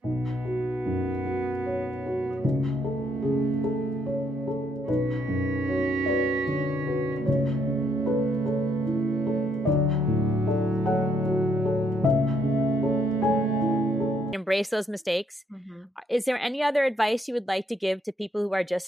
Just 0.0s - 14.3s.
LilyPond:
<<
  \new Staff \with { instrumentName = "Felt piano" } { \time 6/8 \key b \dorian \tempo 4. = 50 << { r2. | r4 gis'8 a'4. | b'4. d''4. | cis''4 b'8 r4. |
d''4. fis''4. | e''4. gis''8 r4 | } \\ { b,,8 fis'8 fis,8 fis'8 cis''8 fis'8 | cis,8 a'8 cis4 cis''8 a'8 | b,,8 fis,8 <fis' cis''>8 <fis' b'>8 d8 <fis' b'>8 | cis,8 cis8 <a' cis''>8 <a' cis''>8 e'8 <a' cis''>8 |
d,8 a,8 <a' d''>8 <a' cis''>8 fis'8 <a' cis''>8 | cis,8 cis8 <a' cis''>8 <a' cis''>8 e'8 <a' cis''>8 | } >> }
  \new Staff \with { instrumentName = "Cello" } { \time 6/8 \key b \dorian b2. | a2~ a8. r16 | cis'2. | a2. |
fis2. | a2. | }
>>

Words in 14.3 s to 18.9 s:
Embrace those mistakes. Mm-hmm. Is there any other advice you would like to give to people who are just